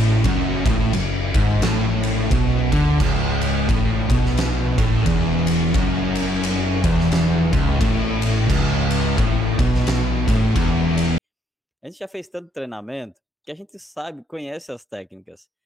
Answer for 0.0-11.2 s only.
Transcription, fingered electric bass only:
0.00 0.20 A1 medium
0.25 0.63 F#1 loud
0.65 0.91 A1 medium
0.95 1.32 F#1 medium
1.34 1.60 G#1 medium
1.61 2.26 A1 medium
2.31 2.69 B1 loud
2.72 2.98 D2 medium
3.00 3.65 C#1 loud
3.69 4.07 A1 loud
4.10 4.74 B1 medium
4.78 5.04 A1 loud
5.07 5.71 E1 loud
5.75 6.80 F#1 loud
6.84 7.49 E1 loud
7.53 7.79 C#1 loud
7.81 8.46 A1 loud
8.50 9.14 C#1 loud
9.18 9.56 A1 loud
9.59 10.24 B1 loud
10.28 10.54 A1 loud
10.56 11.18 E1 loud

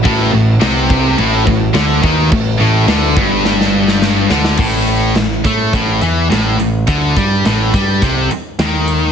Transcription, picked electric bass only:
0.05 0.31 A1 loud
0.33 0.59 A1 medium
0.62 1.14 C2 medium
1.18 1.45 A1 loud
1.47 1.73 A1 medium
1.74 2.01 D2 loud
2.03 2.30 D#2 loud
2.31 2.58 A1 medium
2.59 2.86 A1 loud
2.88 3.15 D2 medium
3.17 4.27 G1 medium
4.30 4.57 D2 medium
4.59 5.12 A1 medium
5.15 5.42 A1 medium
5.45 5.71 A2 medium
5.73 6.00 A1 medium
6.02 6.29 E2 medium
6.30 6.57 A1 medium
6.59 6.86 A1 medium
6.88 7.14 D2 loud
7.16 7.43 G2 medium
7.44 7.71 A1 medium
7.73 8.00 G2 medium
8.02 8.28 C2 medium
8.32 muted picked electric bass stroke soft
8.59 9.12 D#2 medium

